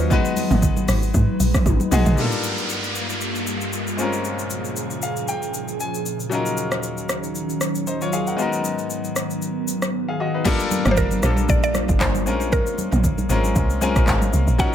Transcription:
Already playing: grand piano F#3 C#4 D#4 F4 A#4 C5, ambient pad F#3, synth pluck B4
0.10 grand piano G#3 B3 D#4 F#4 B4, ambient pad G#3 D#4 B4, kick, low conga, shaker
0.25 shaker
0.37 open hi-hat, high conga, shaker
0.51 log drum bass G#1, mid tom, high conga, shaker
0.62 kick, shaker
0.77 high conga, shaker
0.88 log drum bass G#1, cross-stick, open hi-hat, high conga, shaker
1.02 high conga, shaker
1.14 log drum bass G#2, kick, shaker
1.40 log drum bass A#1, open hi-hat, high conga, shaker
1.54 kick, cross-stick, mid tom, shaker
1.66 log drum bass G#1, kick, high tom, low conga, shaker
1.80 high conga, shaker
1.91 log drum bass B1, grand piano G#3 B3 D#4 F#4 G#4, mid tom, open hi-hat, shaker
2.06 log drum bass A#1, floor tom, shaker
2.16 ambient pad G2 G3 A#3 F4, grand piano G3 A3 D4 F4, downlifter, shaker
2.21 grand piano A#3 A4
2.32 shaker
2.44 shaker
2.58 shaker
2.69 shaker
2.84 shaker
2.95 shaker
3.09 shaker
3.21 shaker
3.35 shaker
3.47 shaker
3.61 shaker
3.73 shaker
3.87 shaker
3.97 ambient pad A#2 C#3 F3 G#4, grand piano G#3 C4 C#4 F4, shaker
4.02 grand piano A#4
4.13 shaker
4.25 shaker
4.39 shaker
4.50 shaker
4.65 shaker
4.76 shaker
4.90 shaker
5.02 grand piano F5, shaker
5.16 shaker
5.28 grand piano G5, shaker
5.42 shaker
5.54 shaker
5.68 shaker
5.80 grand piano G#5, shaker
5.94 shaker
6.06 shaker
6.20 shaker
6.30 ambient pad D#2 D#3 F#3 C#4, grand piano F#3 C#4 D#4 F4, shaker
6.35 grand piano A#4
6.46 shaker
6.57 shaker
6.72 cross-stick, shaker
6.83 shaker
6.97 shaker
7.09 cross-stick, shaker
7.24 shaker
7.35 shaker
7.50 shaker
7.61 cross-stick, shaker
7.75 shaker
7.87 grand piano D#4 C5, shaker
8.01 grand piano F4 C#5, shaker
8.13 grand piano G#4 F5, shaker
8.27 grand piano A#4 F#5, shaker
8.36 ambient pad G#2 D#3 B3, grand piano G#3 B3 D#4 F#4, shaker
8.41 grand piano A#4
8.53 shaker
8.64 shaker
8.79 shaker
8.90 shaker
9.04 shaker
9.16 cross-stick, shaker
9.30 shaker
9.42 shaker
9.68 shaker
9.82 cross-stick, shaker
10.08 grand piano G#4 F5
10.20 grand piano F#4 D#5
10.34 grand piano D#4 B4
10.44 grand piano G3 A#3 D4 F4 A4, ambient pad G3 A#3 D4 F4, kick, crash, low conga, shaker
10.60 shaker
10.71 high conga, shaker
10.85 log drum bass G1, grand piano G3 A#3 D4 F4 A#4, cross-stick, mid tom, high conga, shaker
10.91 synth pluck C5
10.97 synth pluck A#4, kick, shaker
11.11 high conga, shaker
11.22 log drum bass A#1, grand piano G3 A#3 D4 F4 A4, cross-stick, high conga, shaker
11.37 high conga, shaker
11.49 log drum bass A#1, synth pluck D5, kick, shaker
11.63 synth pluck D5, shaker
11.75 cross-stick, high conga, shaker
11.89 log drum bass G1, kick, shaker
12.00 log drum bass G1, synth pluck C5, kick, clap, low conga, shaker
12.15 high conga, shaker
12.26 log drum bass A#1, grand piano G#3 C4 C#4 F4 A#4, ambient pad G#3 A#3, shaker
12.41 shaker
12.52 synth pluck A#4, kick, low conga, shaker
12.67 shaker
12.78 high conga, shaker
12.92 log drum bass A#1, mid tom, high conga, shaker
13.04 kick, shaker
13.18 high conga, shaker
13.29 log drum bass G#1, grand piano G#3 C4 C#4 F4 A#4, high conga, shaker
13.44 high conga, shaker
13.56 log drum bass C2, kick, shaker
13.70 shaker
13.81 grand piano G#3 C4 C#4 F4 A#4 G#5, high conga, shaker
13.96 log drum bass A#1, kick, cross-stick, shaker
14.07 log drum bass G#1, grand piano F5, kick, clap, low conga, shaker
14.21 high conga, shaker
14.33 log drum bass C2, shaker
14.47 log drum bass A#1, shaker
14.58 ambient pad D#3 D#4, grand piano F3 F#3 C#4 D#4 A#4, synth pluck F#5, kick, low conga, shaker

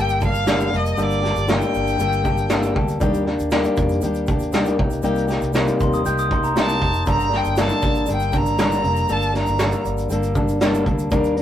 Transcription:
Already playing: fingered electric bass G1, steel-string acoustic guitar D3 G3 A#3
0.00 steel-string acoustic guitar G4 A4, violin G5
0.09 shaker
0.21 steel-string acoustic guitar G3 A#3 G4 A4, violin F5, kick, shaker
0.34 shaker
0.46 steel-string acoustic guitar G2 D3 G3 A#3 G4 A4, snare, shaker
0.60 shaker
0.71 fingered electric bass F1, steel-string acoustic guitar G3 A#3 G4 A4, shaker
0.76 violin D#5
0.86 shaker
0.97 fingered electric bass G1, steel-string acoustic guitar G2 D3 G3 A#3 G4 A4, shaker
1.02 violin D5
1.11 shaker
1.12 shaker
1.22 steel-string acoustic guitar G3 A#3 G4 A4, snare, shaker
1.36 fingered electric bass G1, shaker
1.47 steel-string acoustic guitar G2 D3 G3 A#3 G4 A4, snare, shaker
1.52 violin G5
1.61 shaker
1.74 fingered electric bass G1, shaker
1.87 shaker
1.99 fingered electric bass G1, steel-string acoustic guitar G3 A#3 G4 A4, shaker
2.12 shaker
2.24 steel-string acoustic guitar G3 A#3 G4 A4, kick, shaker
2.37 shaker
2.50 steel-string acoustic guitar G2 D3 G3 A#3 G4 A4, snare, shaker
2.63 shaker
2.75 fingered electric bass D2, steel-string acoustic guitar G3 A#3 G4 A4, kick
2.88 shaker
3.00 fingered electric bass D#2, steel-string acoustic guitar D#3 G3 A#3 D4 G4, kick, shaker
3.14 shaker
3.26 steel-string acoustic guitar A#3 D4 G4, snare
3.39 fingered electric bass D#2, shaker
3.51 steel-string acoustic guitar D#3 G3 A#3 D4 G4, snare, shaker
3.64 shaker
3.77 fingered electric bass F2, kick, shaker
3.78 shaker
3.89 shaker
3.91 shaker
4.01 fingered electric bass D#2, steel-string acoustic guitar G3 A#3, shaker
4.04 steel-string acoustic guitar D4 G4, shaker
4.14 shaker
4.16 shaker
4.27 steel-string acoustic guitar G4, kick, shaker
4.29 steel-string acoustic guitar A#3 D4, shaker
4.39 shaker
4.42 shaker
4.52 steel-string acoustic guitar D#3 G3 A#3 D4 G4, snare, shaker
4.65 shaker
4.68 shaker
4.79 fingered electric bass C2, steel-string acoustic guitar A#3 D#4 G4, kick
4.90 shaker
4.93 shaker
5.02 fingered electric bass C2, steel-string acoustic guitar C3 G3 A#3 D#4 G4, shaker
5.05 shaker
5.15 shaker
5.18 shaker
5.28 steel-string acoustic guitar A#3 D#4 G4, snare, shaker
5.31 shaker
5.41 fingered electric bass C2, shaker
5.43 shaker
5.53 steel-string acoustic guitar C3 G3 A#3 D#4 G4, snare, shaker
5.55 shaker
5.67 shaker
5.80 fingered electric bass D#2, glockenspiel C6, kick, shaker
5.82 shaker
5.93 glockenspiel D#6, shaker
6.04 fingered electric bass C2, steel-string acoustic guitar G3 A#3 D#4 G4, glockenspiel G6, shaker
6.18 glockenspiel D#6, shaker
6.30 steel-string acoustic guitar A#3 D#4 G4, glockenspiel C6, kick, shaker
6.44 glockenspiel A#5, shaker
6.55 steel-string acoustic guitar C3 G3 A#3 D#4 G4, snare, shaker
6.60 violin A5
6.69 shaker
6.80 fingered electric bass F1, steel-string acoustic guitar A#3 D#4 G4, kick
6.94 shaker
6.95 shaker
7.06 fingered electric bass G1, steel-string acoustic guitar G2 D3 G3 A#3 D4 A4, kick, shaker
7.08 violin A#5, shaker
7.19 shaker
7.21 shaker
7.31 steel-string acoustic guitar G3 A#3 D4 A4, snare
7.36 violin G5
7.44 fingered electric bass G1, shaker
7.56 steel-string acoustic guitar G2 D3 G3 A#3 D4 A4, snare, shaker
7.61 violin A5
7.69 shaker
7.82 fingered electric bass A1, kick, shaker
7.84 shaker
7.95 shaker
7.97 shaker
8.06 fingered electric bass G1, steel-string acoustic guitar G3 A#3 D4 A4, shaker
8.09 violin G5, shaker
8.20 shaker
8.22 shaker
8.32 steel-string acoustic guitar G3 A#3 D4 A4, violin A#5, kick, shaker
8.46 shaker
8.58 steel-string acoustic guitar G2 D3 G3 A#3 D4 A4, snare, shaker
8.72 shaker
8.84 fingered electric bass F1, steel-string acoustic guitar G3 A#3 D4 A4, shaker
8.96 shaker
9.08 fingered electric bass G1, steel-string acoustic guitar G2 D3 G3 A#3 D4 A4, violin A5, shaker
9.22 shaker
9.34 steel-string acoustic guitar G3 A#3 D4 A4, violin A#5, snare, shaker
9.46 fingered electric bass G1, shaker
9.59 steel-string acoustic guitar G2 D3 G3 A#3 D4 A4, snare, shaker
9.72 shaker
9.84 fingered electric bass G1, shaker
9.98 shaker
10.10 fingered electric bass G1, steel-string acoustic guitar G3, shaker
10.12 steel-string acoustic guitar A#3 D4 A4, shaker
10.23 shaker
10.35 steel-string acoustic guitar G3 A#3 D4 A4, kick, shaker
10.48 shaker
10.61 steel-string acoustic guitar G2 D3 G3 A#3 D4 A4, snare, shaker
10.74 shaker
10.86 fingered electric bass D2, steel-string acoustic guitar G3 A#3 D4 A4, kick, shaker
10.98 shaker
11.11 fingered electric bass D#2, steel-string acoustic guitar D#3 G3 A#3 D4, kick, shaker
11.12 steel-string acoustic guitar A#4, shaker
11.24 shaker
11.37 steel-string acoustic guitar D4 A#4, shaker

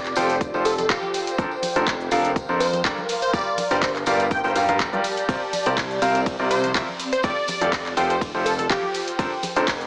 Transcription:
Already playing: analog synth bass F1, ambient pad F4 C5, digital synth lead D5
0.05 ambient pad G5, clap, tambourine, shaker
0.16 analog synth bass F1, grand piano F3 F4 G4 A4 G5, digital synth lead C5, open hi-hat, tambourine, shaker
0.29 digital synth lead C5, closed hi-hat, tambourine, shaker
0.41 kick, closed hi-hat, tambourine, shaker
0.54 analog synth bass F1, grand piano F3 F4 G4 A4 C5, tambourine
0.65 digital synth lead A4, open hi-hat, tambourine, shaker
0.78 digital synth lead A4, closed hi-hat, tambourine, high conga, shaker
0.89 analog synth bass F1, grand piano F3 F4 G4 A4 F5, digital synth lead G4, kick, clap, closed hi-hat, tambourine, shaker
1.02 tambourine, high conga
1.14 ambient pad A#4, open hi-hat, tambourine, shaker
1.27 closed hi-hat, tambourine, shaker
1.38 analog synth bass F1, grand piano F3 D4 A4 A#4 C5, kick, closed hi-hat, tambourine, shaker
1.51 ambient pad F5, tambourine
1.62 open hi-hat, tambourine, high conga, shaker
1.76 analog synth bass F1, grand piano F3 D4 A4 A#4 C5, closed hi-hat, tambourine, shaker
1.87 kick, clap, closed hi-hat, tambourine, shaker
1.93 ambient pad C6
2.00 tambourine, shaker
2.11 analog synth bass F1, grand piano F3 D4 A4 A#4 F5, open hi-hat, tambourine, shaker
2.25 closed hi-hat, tambourine, shaker
2.36 kick, closed hi-hat, tambourine, shaker
2.49 analog synth bass F2, grand piano F3 D4 A4 A#4 C5, tambourine
2.60 digital synth lead C5, open hi-hat, tambourine, shaker
2.73 closed hi-hat, tambourine, high conga, shaker
2.85 analog synth bass F1, grand piano G3 D4 A4 A#4 D5, kick, clap, closed hi-hat, tambourine, shaker
2.98 tambourine, high conga
3.09 ambient pad G4, open hi-hat, tambourine, shaker
3.22 digital synth lead C5, closed hi-hat, tambourine, shaker
3.33 analog synth bass G1, grand piano G3 F4 G4 A#4 D5, digital synth lead D5, kick, closed hi-hat, tambourine, shaker
3.47 tambourine
3.58 open hi-hat, tambourine, high conga, shaker
3.71 analog synth bass G1, grand piano G3 F4 G4 A#4 D5, digital synth lead C5, closed hi-hat, tambourine, shaker
3.76 ambient pad D5
3.82 digital synth lead C5, kick, clap, open hi-hat, tambourine, shaker
3.95 clap, tambourine, shaker
4.06 analog synth bass G1, grand piano G3 F4 G4 A#4 F5, digital synth lead D5, ambient pad A5, open hi-hat, tambourine, shaker
4.20 closed hi-hat, tambourine, shaker
4.31 digital synth lead G5, kick, closed hi-hat, tambourine, shaker
4.44 analog synth bass G1, grand piano G3 F4 G4 A#4 C5, digital synth lead G5, tambourine
4.55 analog synth bass G1, grand piano G3 F4 G4 A#4 F5, open hi-hat, tambourine, shaker
4.68 analog synth bass G1, grand piano G3 F4 G4 A#4 F5, closed hi-hat, tambourine, high conga, shaker
4.80 kick, clap, closed hi-hat, tambourine, shaker
4.93 analog synth bass G2, grand piano G3 F4 G4 A#4 D5, tambourine, high conga, shaker
5.04 open hi-hat, tambourine, shaker
5.17 closed hi-hat, tambourine, shaker
5.29 analog synth bass C2, ambient pad C4, grand piano C4 F4 A#4 C5 D5, kick, closed hi-hat, ride, tambourine, shaker
5.42 tambourine
5.53 open hi-hat, tambourine, high conga, shaker
5.66 analog synth bass C2, grand piano C4 F4 A#4 C5 D5, closed hi-hat, tambourine, shaker
5.78 kick, clap, closed hi-hat, ride, tambourine, shaker
5.91 tambourine, shaker
6.02 analog synth bass C2, grand piano C4 F4 A#4 C5 F5, open hi-hat, tambourine, shaker
6.15 closed hi-hat, tambourine, shaker
6.26 kick, closed hi-hat, ride, tambourine, shaker
6.39 analog synth bass C2, grand piano C4 F4 A#4 C5 D5, tambourine
6.51 digital synth lead C5, open hi-hat, tambourine, shaker
6.64 closed hi-hat, tambourine, high conga, shaker
6.75 analog synth bass C2, grand piano F3 F4 A#4 C5 E5, kick, clap, closed hi-hat, ride, tambourine, shaker
6.88 tambourine, high conga
7.00 ambient pad F4, open hi-hat, tambourine, shaker
7.12 digital synth lead C5, closed hi-hat, tambourine, shaker
7.23 analog synth bass F1, grand piano F3 F4 G4 A4 D5, digital synth lead D5, kick, closed hi-hat, ride, tambourine, shaker
7.36 tambourine
7.48 open hi-hat, tambourine, high conga, shaker
7.56 ambient pad C5
7.61 analog synth bass F1, grand piano F3 F4 G4 A4 D5, ambient pad G5, closed hi-hat, tambourine, shaker
7.73 kick, clap, open hi-hat, ride, tambourine, shaker
7.85 clap, tambourine, shaker
7.97 analog synth bass F1, grand piano F3 F4 G4 A4 G5, digital synth lead C5, open hi-hat, tambourine, shaker
8.10 digital synth lead C5, closed hi-hat, tambourine, shaker
8.21 kick, closed hi-hat, ride, tambourine, shaker
8.34 analog synth bass F1, grand piano F3 F4 G4 A4 C5, tambourine
8.46 digital synth lead A4, open hi-hat, tambourine, shaker
8.58 digital synth lead A4, closed hi-hat, tambourine, high conga, shaker
8.70 analog synth bass F1, grand piano F3 F4 G4 A4 F5, digital synth lead G4, kick, clap, closed hi-hat, ride, tambourine, shaker
8.82 tambourine, high conga
8.94 ambient pad A#4, open hi-hat, tambourine, shaker
9.07 closed hi-hat, tambourine, shaker
9.19 analog synth bass F1, grand piano F3 D4 A4 A#4 C5, kick, closed hi-hat, ride, tambourine, shaker
9.32 ambient pad F5, tambourine
9.43 open hi-hat, tambourine, high conga, shaker
9.56 analog synth bass F1, grand piano F3 D4 A4 A#4 C5, closed hi-hat, tambourine, shaker
9.68 kick, clap, closed hi-hat, ride, tambourine, shaker
9.81 tambourine, shaker

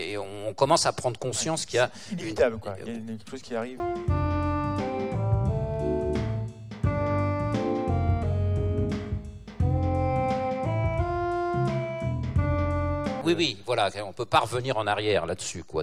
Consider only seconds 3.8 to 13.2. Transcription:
Already playing: tenor saxophone F4
3.95 snare, ride
4.08 upright bass F1, tenor saxophone D4, kick, ride
4.31 snare
4.43 ride
4.64 upright bass G1, ride
4.76 vibraphone A3 C4 E4 G4, tenor saxophone C4, snare, hi-hat pedal, ride
5.00 snare
5.12 upright bass A1, tenor saxophone G3, ride
5.32 kick, ride
5.45 upright bass D2, tenor saxophone A3, kick, ride
5.79 vibraphone A3 C4 D#4 F#4, ride
6.01 upright bass D2, ride
6.13 upright bass A1, snare, hi-hat pedal, ride
6.48 ride
6.71 snare
6.83 upright bass G1, tenor saxophone D4, kick, ride
7.06 snare
7.18 ride
7.40 upright bass A1, ride
7.52 vibraphone A#3 D4 F4 A4, tenor saxophone C4, snare, hi-hat pedal, ride
7.75 snare
7.87 upright bass F1, tenor saxophone A#3, ride
8.08 kick, ride
8.22 upright bass F#1, tenor saxophone G#3, ride
8.55 vibraphone A#3 C#4 E4 G#4, kick, ride
8.78 upright bass G#1, kick, ride
8.89 snare, hi-hat pedal, ride
9.12 kick
9.25 ride
9.48 snare
9.60 upright bass F1, tenor saxophone C4, kick, ride
9.83 snare
9.95 ride
10.16 upright bass G1, ride
10.28 snare, hi-hat pedal, ride
10.51 snare
10.63 upright bass A1, tenor saxophone E4, ride
10.84 kick, ride
10.98 tenor saxophone F4, kick, ride
11.32 ride
11.53 upright bass C2, ride
11.65 tenor saxophone E4, snare, hi-hat pedal, ride
12.00 upright bass E1, ride
12.23 snare
12.36 upright bass F1, tenor saxophone D4, kick, ride
12.58 snare
12.71 ride
13.04 tenor saxophone C4, snare, hi-hat pedal, ride

